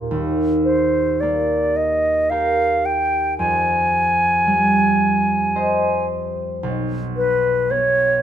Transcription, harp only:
0.00 0.15 A#2 soft
0.00 1.21 A#3 soft
0.00 0.16 F4 soft
0.00 2.30 G4 soft
0.00 0.15 C5 soft
0.11 3.43 D#2 soft
1.23 3.43 A#3 soft
2.31 6.21 G4 soft
2.31 3.43 A#4 soft
3.39 6.67 F2 soft
4.47 6.67 G3 soft
5.55 6.67 C5 soft
5.55 8.22 D#5 soft
6.63 8.22 B1 soft
7.70 8.22 B3 soft

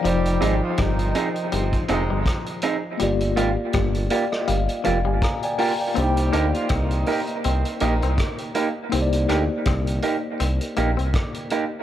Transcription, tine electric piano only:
0.00 2.94 F3 medium
0.00 2.95 D#4 medium
0.00 0.24 D5 medium
0.00 0.23 G5 medium
0.05 2.96 F4 medium
0.05 2.97 C5 medium
2.97 5.91 A#3 medium
2.97 5.92 F4 medium
2.97 5.92 G4 medium
3.03 4.09 D5 medium
4.11 4.30 D5 medium
4.32 4.47 D#5 medium
4.48 4.82 F5 medium
4.85 5.04 F5 medium
5.07 5.21 G#5 medium
5.22 5.42 A#5 medium
5.44 5.59 D5 medium
5.44 5.59 G5 medium
5.44 5.58 G#5 medium
5.60 5.79 F5 medium
5.60 5.80 G5 medium
5.60 5.79 A#5 medium
5.81 6.16 D5 medium
5.81 6.15 G5 medium
5.94 8.87 A#3 medium
5.94 6.03 D4 medium
5.94 8.89 G4 medium
6.00 8.91 D#4 medium
6.00 8.90 C5 medium
8.89 11.82 A#3 medium
8.89 11.82 D#4 medium
8.94 11.82 G4 medium
8.94 9.01 C5 medium
9.02 11.82 D5 medium

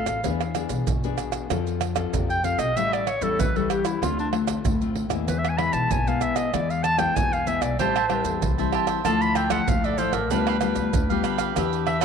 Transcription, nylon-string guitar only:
0.00 0.22 A2 medium
0.00 0.19 C4 medium
0.00 0.19 F4 medium
0.00 0.20 A4 medium
0.25 0.84 E3 medium
0.25 0.43 B3 medium
0.25 0.43 D4 medium
0.25 0.43 G#4 medium
0.55 0.85 B3 medium
0.55 0.85 D4 medium
0.55 0.86 G#4 medium
1.04 1.46 B3 medium
1.04 1.46 D4 medium
1.04 1.46 G#4 medium
1.51 2.10 F3 medium
1.51 1.80 C4 medium
1.51 1.80 F4 medium
1.51 1.81 A4 medium
1.96 2.39 C4 medium
1.96 2.39 F4 medium
1.96 2.39 A4 medium
2.14 2.73 C3 medium
2.44 2.71 C4 medium
2.44 2.71 F4 medium
2.44 2.71 A4 medium
2.76 3.36 A2 medium
2.76 3.06 G3 soft
2.76 3.06 C#4 medium
2.76 3.06 E4 medium
3.21 3.49 G3 medium
3.21 3.49 C#4 medium
3.21 3.49 E4 medium
3.40 3.99 E3 medium
3.56 3.98 G3 medium
3.56 3.98 C#4 medium
3.56 3.98 E4 medium
4.02 4.62 D3 medium
4.02 4.29 A3 medium
4.02 4.29 C4 soft
4.02 4.29 F4 medium
4.32 4.62 A3 medium
4.32 4.63 C4 medium
4.32 4.63 F4 medium
4.65 5.25 A2 medium
4.81 5.07 A3 medium
4.81 5.08 C4 medium
4.81 5.08 F4 medium
5.09 5.57 G#3 medium
5.09 5.57 B3 medium
5.09 5.57 E4 medium
5.27 5.87 E3 medium
5.58 6.01 G#3 medium
5.58 6.01 B3 medium
5.58 6.01 E4 medium
5.91 6.51 B2 medium
6.07 6.49 G#3 medium
6.07 6.49 B3 medium
6.07 6.49 E4 medium
6.53 7.13 E3 medium
6.53 6.96 G#3 medium
6.53 6.96 B3 medium
6.53 6.96 E4 medium
6.98 7.42 G#3 medium
6.98 7.42 B3 medium
6.98 7.42 E4 medium
7.16 7.76 B2 medium
7.47 7.74 G#3 medium
7.47 7.74 B3 medium
7.47 7.74 E4 medium
7.79 8.39 A2 medium
7.79 7.98 G3 medium
7.79 7.98 C4 medium
7.79 7.98 E4 medium
8.09 8.52 G3 medium
8.09 8.52 C4 medium
8.09 8.53 E4 medium
8.42 9.02 E3 medium
8.58 9.00 G3 medium
8.58 9.01 C4 medium
8.58 9.01 E4 medium
9.05 9.65 D3 medium
9.05 9.47 F3 medium
9.05 9.47 A3 medium
9.05 9.48 E4 medium
9.50 9.93 F3 medium
9.50 9.93 A3 medium
9.50 9.93 E4 medium
9.68 10.28 A2 medium
9.98 10.17 F3 medium
9.98 10.17 A3 medium
9.98 10.18 E4 medium
10.31 10.91 D3 medium
10.31 10.57 G3 medium
10.31 10.58 B3 medium
10.31 10.58 F4 medium
10.61 10.91 G3 medium
10.61 10.91 B3 medium
10.61 10.91 F4 medium
10.94 11.53 D3 medium
11.10 11.52 G3 medium
11.10 11.52 B3 medium
11.10 11.52 F4 medium
11.56 12.04 E3 medium
11.56 11.98 D4 medium
11.56 11.98 G4 medium
11.56 11.98 B4 medium
12.01 12.04 D4 medium

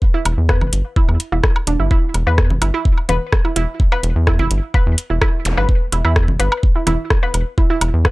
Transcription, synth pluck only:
0.14 0.22 E4 loud
0.49 0.58 B4 loud
0.96 1.05 E4 loud
1.32 1.38 E4 medium
1.67 1.73 D4 medium
1.80 1.87 E4 medium
1.91 1.99 E4 loud
2.27 2.35 B4 loud
2.62 2.67 E4 medium
2.74 2.82 E4 loud
3.09 3.17 B4 loud
3.45 3.50 E4 medium
3.56 3.65 E4 loud
3.92 4.00 B4 loud
4.27 4.33 E4 medium
4.39 4.47 E4 loud
4.74 4.83 B4 loud
5.10 5.15 E4 medium
5.21 5.30 E4 loud
5.57 5.65 B4 loud
5.92 5.98 E4 medium
6.05 6.13 E4 loud
6.39 6.48 B4 loud
6.76 6.81 E4 medium
6.87 6.95 E4 loud
7.23 7.31 B4 loud
7.58 7.63 E4 medium
7.70 7.78 E4 loud
8.05 8.11 B4 loud

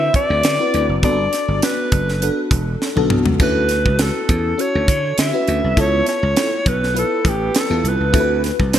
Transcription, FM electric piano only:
0.00 0.60 C4 medium
0.00 0.60 E4 medium
0.00 0.61 F#4 medium
0.00 0.61 B4 medium
0.60 0.88 C4 medium
0.60 0.88 E4 medium
0.60 0.88 F#4 medium
0.60 0.89 B4 medium
1.02 1.79 B3 medium
1.02 1.79 D4 medium
1.02 1.80 F#4 medium
1.02 1.80 A4 medium
2.21 2.70 B3 medium
2.21 2.70 D4 medium
2.21 2.70 F#4 medium
2.21 2.70 A4 medium
2.96 3.24 B3 medium
2.96 3.25 D4 medium
2.96 3.25 F#4 medium
2.96 3.25 A4 medium
3.40 4.16 C#4 medium
3.40 4.16 E4 medium
3.40 4.17 F#4 medium
3.40 4.17 A4 medium
4.58 5.06 C#4 medium
4.58 5.06 E4 medium
4.58 5.06 F#4 medium
4.58 5.07 A4 medium
5.33 5.61 C#4 medium
5.33 5.62 E4 medium
5.33 5.62 F#4 medium
5.33 5.62 B4 medium
5.77 6.53 B3 medium
5.77 6.53 E4 medium
5.77 6.53 F4 medium
5.77 6.53 A4 medium
6.94 7.42 B3 medium
6.94 7.43 E4 medium
6.94 7.43 F4 medium
6.94 7.43 B4 medium
7.70 7.98 B3 medium
7.70 7.98 E4 medium
7.70 7.99 F4 medium
7.70 7.99 A4 medium
8.13 8.79 C4 medium
8.13 8.79 E4 medium
8.13 8.79 F#4 medium
8.13 8.21 A4 medium
8.20 8.79 B4 medium

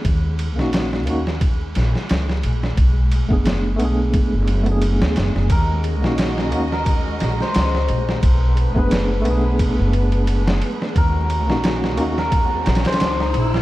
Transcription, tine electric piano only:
0.56 1.03 A#3 medium
0.56 1.03 C#4 medium
0.56 1.04 D#4 medium
0.60 1.05 F#4 medium
1.06 1.23 A#3 medium
1.06 1.23 C#4 medium
1.06 1.24 D#4 medium
1.10 1.25 F#4 loud
3.29 3.75 A3 medium
3.29 3.76 B3 medium
3.29 3.77 D4 medium
3.33 3.77 G#4 medium
3.76 4.61 A3 medium
3.76 4.63 B3 medium
3.81 4.64 D4 medium
3.81 4.65 G#4 medium
4.63 5.47 A3 medium
4.63 5.48 B3 medium
4.69 5.49 D4 medium
4.69 5.51 G#4 medium
6.02 6.48 A#3 medium
6.02 6.49 C#4 medium
6.02 6.50 D#4 medium
6.06 6.50 F#4 medium
6.51 6.68 A#3 medium
6.51 6.69 C#4 medium
6.51 6.70 D#4 medium
6.55 6.70 F#4 medium
8.75 9.21 A3 medium
8.75 9.22 B3 medium
8.75 9.23 D4 medium
8.79 9.23 G#4 medium
9.22 10.92 A3 medium
9.22 10.94 B3 medium
9.28 10.95 D4 medium
9.28 10.96 G#4 loud
11.47 11.94 A#3 medium
11.47 11.94 C#4 medium
11.47 11.95 D#4 medium
11.52 11.96 F#4 medium
11.97 12.14 A#3 medium
11.97 12.14 C#4 medium
11.97 12.15 D#4 medium
12.01 12.16 F#4 loud

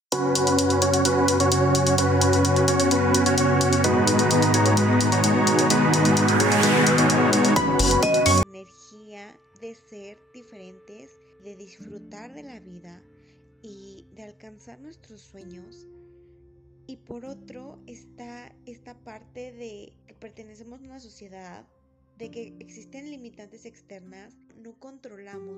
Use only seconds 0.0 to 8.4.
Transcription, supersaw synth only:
0.12 0.79 C#4 medium
0.12 0.79 F#4 medium
0.12 0.79 B4 medium
0.82 1.02 C#4 medium
0.82 1.02 F#4 medium
0.82 1.02 C#5 medium
1.05 1.37 C#4 medium
1.05 1.37 F#4 medium
1.05 1.37 B4 loud
1.40 1.49 C#4 medium
1.40 1.49 F#4 medium
1.40 1.49 C#5 medium
1.51 1.95 C#4 medium
1.51 1.95 F#4 medium
1.51 1.95 C#5 medium
1.98 2.65 C#4 medium
1.98 2.65 F#4 medium
1.98 2.65 B4 medium
2.68 2.88 C#4 medium
2.68 2.88 F#4 medium
2.68 2.88 C#5 medium
2.91 3.23 C#4 medium
2.91 3.23 F#4 medium
2.91 3.23 B4 loud
3.26 3.35 C#4 medium
3.26 3.35 F#4 medium
3.26 3.35 C#5 medium
3.38 3.81 C#4 medium
3.38 3.81 F#4 medium
3.38 3.81 C#5 medium
3.84 4.51 G#3 medium
3.84 4.51 B3 medium
3.84 4.51 D#4 medium
3.84 4.51 F#4 medium
3.84 4.51 B4 medium
4.54 4.74 G#3 medium
4.54 4.74 B3 medium
4.54 4.74 D#4 medium
4.54 4.74 F#4 medium
4.54 4.74 C#5 medium
4.77 5.09 G#3 medium
4.77 5.09 B3 medium
4.77 5.09 D#4 medium
4.77 5.09 F#4 medium
4.77 5.09 B4 loud
5.12 5.21 G#3 medium
5.12 5.21 B3 medium
5.12 5.21 D#4 medium
5.12 5.21 F#4 medium
5.12 5.21 C#5 loud
5.24 5.67 G#3 medium
5.24 5.67 B3 medium
5.24 5.67 D#4 medium
5.24 5.67 F#4 medium
5.24 5.67 C#5 medium
5.70 6.37 G#3 medium
5.70 6.37 B3 medium
5.70 6.37 D#4 medium
5.70 6.37 F#4 medium
5.70 6.37 B4 medium
6.40 6.60 G#3 medium
6.40 6.60 B3 medium
6.40 6.60 D#4 medium
6.40 6.60 F#4 medium
6.40 6.60 C#5 medium
6.63 6.95 G#3 medium
6.63 6.95 B3 medium
6.63 6.95 D#4 medium
6.63 6.95 F#4 medium
6.63 6.95 B4 loud
6.98 7.30 G#3 medium
6.98 7.30 B3 medium
6.98 7.30 D#4 medium
6.98 7.30 F#4 medium
6.98 7.30 C#5 medium
7.33 7.53 G#3 medium
7.33 7.53 B3 medium
7.33 7.53 D#4 medium
7.33 7.53 F#4 medium
7.33 7.53 C#5 medium
7.56 8.23 C#4 medium
7.56 8.23 F#4 medium
7.56 8.23 B4 medium
8.26 8.43 C#4 medium
8.26 8.43 F#4 medium
8.26 8.43 C#5 medium

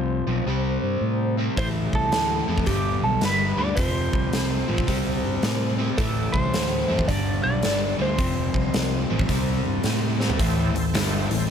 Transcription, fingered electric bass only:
0.00 0.21 C2 medium
0.27 0.43 B1 medium
0.46 0.76 C2 medium
0.83 0.99 G2 medium
1.01 1.48 A2 medium
1.57 1.87 A1 medium
1.93 2.09 C2 medium
2.12 2.42 D2 medium
2.48 2.64 F2 medium
2.67 2.97 G1 medium
3.02 3.19 B1 medium
3.22 3.52 G1 medium
3.57 3.73 D2 medium
3.77 4.08 F1 medium
4.13 4.30 C2 medium
4.33 4.63 C2 medium
4.69 4.85 A1 medium
4.88 5.18 C2 medium
5.23 5.40 G2 medium
5.43 5.89 A2 medium
5.98 6.28 A1 medium
6.34 6.50 C2 medium
6.54 6.83 D2 medium
6.91 7.06 F2 medium
7.09 7.39 G1 medium
7.44 7.60 B1 medium
7.63 7.93 G1 medium
8.00 8.16 D2 medium
8.19 8.49 F1 medium
8.54 8.70 C2 medium
8.74 9.04 C2 medium
9.11 9.26 A1 medium
9.29 9.59 C2 medium
9.65 9.81 G2 medium
9.84 10.30 A2 medium
10.39 10.72 A1 medium
10.74 10.92 A1 medium
10.94 11.27 G1 medium
11.30 11.47 A1 medium

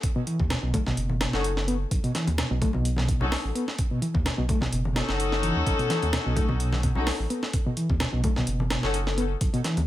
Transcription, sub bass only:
0.40 0.55 D#2 medium
0.63 0.92 B1 medium
0.97 1.27 F#1 medium
1.33 1.85 F#1 medium
1.91 2.00 B1 loud
2.27 2.42 D#2 medium
2.50 3.14 B1 medium
3.21 3.36 B1 loud
3.44 3.52 A1 medium
4.15 4.30 D#2 medium
4.38 4.67 B1 medium
4.73 5.02 F#1 medium
5.09 5.43 F#1 medium
5.43 5.52 F#1 medium
5.56 5.63 D#2 loud
5.66 5.75 B1 loud
6.03 6.18 D#2 medium
6.26 6.90 B1 medium
6.96 7.11 B1 loud
7.19 7.27 A1 medium
7.90 8.05 D#2 medium
8.13 8.42 B1 medium
8.48 8.77 F#1 loud
8.83 9.35 F#1 medium
9.41 9.50 B1 loud
9.77 9.86 D#2 medium

